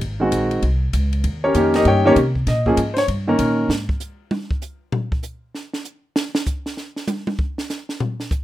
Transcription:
0.01 upright bass G#1, kick, ride
0.20 grand piano D#3 G#3 C4 F#4
0.32 upright bass A#1, kick, hi-hat pedal, ride
0.51 ride
0.62 upright bass C2, kick, ride
0.93 upright bass C#2, kick, hi-hat pedal, ride
1.13 ride
1.24 upright bass D#2, kick, ride
1.44 grand piano C#4 G4 A#4 C#5
1.54 upright bass F2, grand piano D#3 A#3 C#4 G4, kick, hi-hat pedal, ride
1.74 grand piano D#4 G4 A#4 D#5, snare, ride
1.85 upright bass G2, grand piano G4 C#5 D#5 G5, kick, ride
2.05 grand piano D#3 A#3 C#4 G4 A#4 C#5
2.16 upright bass C3, kick, hi-hat pedal, ride
2.35 kick
2.47 upright bass A#2, grand piano D#5, kick, snare, ride
2.66 grand piano F3 A#3 C#4 G#4, kick
2.77 upright bass G#2, kick, hi-hat pedal, ride
2.94 grand piano C5, snare, ride
2.98 grand piano C#5
3.08 upright bass G2, kick, ride
3.27 grand piano D#3 A#3 C#4 A#4
3.39 upright bass A#2, kick, hi-hat pedal, ride
3.69 upright bass G#2, snare
3.89 kick
4.00 hi-hat pedal
4.31 high tom
4.51 kick
4.62 hi-hat pedal
4.92 floor tom
5.12 kick
5.23 hi-hat pedal
5.55 snare
5.73 snare
5.85 hi-hat pedal
6.16 snare
6.35 snare
6.46 kick, hi-hat pedal
6.66 snare
6.77 snare
6.96 snare
7.07 hi-hat pedal, high tom
7.27 high tom
7.39 kick
7.58 snare
7.70 snare, hi-hat pedal
7.89 snare
8.00 floor tom
8.20 snare
8.31 kick, hi-hat pedal

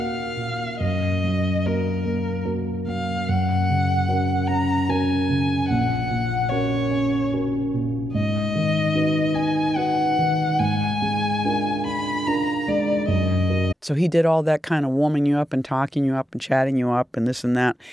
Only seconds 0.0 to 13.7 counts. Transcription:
Already playing: grand piano D#2 A#2 A#3 F#4 A#4, violin F5
0.37 grand piano A#2
0.80 grand piano F#2, violin D#5
1.24 grand piano F#3
1.66 grand piano A#3 F#4 A#4, violin A#4
2.06 grand piano A#3
2.45 grand piano A#3 F#4 A#4
2.87 grand piano F#3, violin F5
3.29 grand piano F#2, violin F#5
3.70 grand piano C#3
4.09 grand piano C#4 F#4 A#4
4.48 grand piano C#4, violin A#5
4.89 grand piano C#4 F#4 A#4, violin G#5
5.29 grand piano C#3
5.69 grand piano A#1, violin F#5
6.10 grand piano A#2
6.49 grand piano C#4 F#4 A#4, violin C#5
6.91 grand piano C#4
7.33 grand piano C#4 F#4 A#4
7.74 grand piano A#2
8.14 grand piano G#2, violin D#5
8.55 grand piano D#3
8.95 grand piano D#4 F#4 B4
9.34 grand piano D#4, violin G#5
9.76 grand piano D#4 F#4 B4, violin F#5
10.19 grand piano D#3
10.59 grand piano G#2, violin G#5
11.02 grand piano G#3
11.45 grand piano D4 F4 A#4
11.86 grand piano D4, violin B5
12.27 grand piano D4 F4 A#4, violin A#5
12.68 grand piano G#3, violin D5
13.08 grand piano F#2, violin D#5
13.50 grand piano F#4 A#4

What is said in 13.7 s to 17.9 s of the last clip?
So he did all that kind of warming you up and talking you up and chatting you up and this and that.